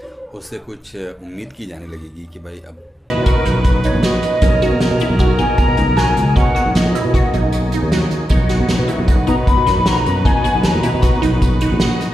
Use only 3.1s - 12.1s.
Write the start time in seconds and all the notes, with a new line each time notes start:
Already playing: A#2 C#4 D#4 E4 F#4 B4 D#5
3.17 B2
3.23 F#4 A#4, kick, closed hi-hat
3.45 B1 D#4, snare, closed hi-hat
3.61 B4, kick, closed hi-hat
3.83 D#4 C#5, closed hi-hat
3.95 A#1
4.01 F#4 D#5, snare, closed hi-hat
4.23 closed hi-hat
4.42 B1 A#3 C#4 D#4 G#4 A#4, kick, closed hi-hat
4.62 F#4, snare, closed hi-hat
4.71 B2
4.80 B2, snare, closed hi-hat
4.91 B2
5.00 E4, closed hi-hat
5.10 B1
5.19 F#4, kick, closed hi-hat
5.38 B2 D#4 G#5, closed hi-hat
5.58 A#5, kick, closed hi-hat
5.68 B2
5.77 C#2 D#4, closed hi-hat
5.88 B1
5.97 F#4 G#5, snare, closed hi-hat
6.17 C#2, closed hi-hat
6.36 B2 C#4 F#5, kick, closed hi-hat
6.55 F#4, closed hi-hat
6.66 B1
6.75 A#1 D#5, snare, closed hi-hat
6.85 B2
6.95 E4, closed hi-hat
7.05 B2
7.14 F#4, kick, closed hi-hat
7.34 B1 D#4, closed hi-hat
7.52 closed hi-hat
7.72 D#4, closed hi-hat
7.82 D#2
7.92 F#4, snare, closed hi-hat
8.11 closed hi-hat
8.29 B1 A#2 C#4 D#4 F#4 B4, kick, closed hi-hat
8.49 F#4, snare, closed hi-hat
8.60 B2
8.69 B2, snare, closed hi-hat
8.79 B2
8.88 E4, closed hi-hat
8.98 B1
9.08 F#4, kick, closed hi-hat
9.27 B2 D#4 A#5, closed hi-hat
9.47 B5, kick, closed hi-hat
9.57 B2
9.67 F#2 D#4, snare, closed hi-hat
9.78 B1
9.86 F#4 A#5, snare, closed hi-hat
10.06 F#2, closed hi-hat
10.25 B2 D#4 G#5, kick, closed hi-hat
10.44 F#4, closed hi-hat
10.54 B1
10.63 D#2 A#5, snare, closed hi-hat
10.75 B2
10.83 E4, closed hi-hat
10.94 B2
11.02 F#4, kick, snare, closed hi-hat
11.22 B1 D#4, closed hi-hat
11.42 kick, closed hi-hat
11.61 D#4 F#5, closed hi-hat
11.72 A#1
11.80 F#4 D#5, snare, closed hi-hat
12.01 snare, closed hi-hat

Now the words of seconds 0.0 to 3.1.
उससे कुछ उम्मीद की जाने लगेगी कि भाई अब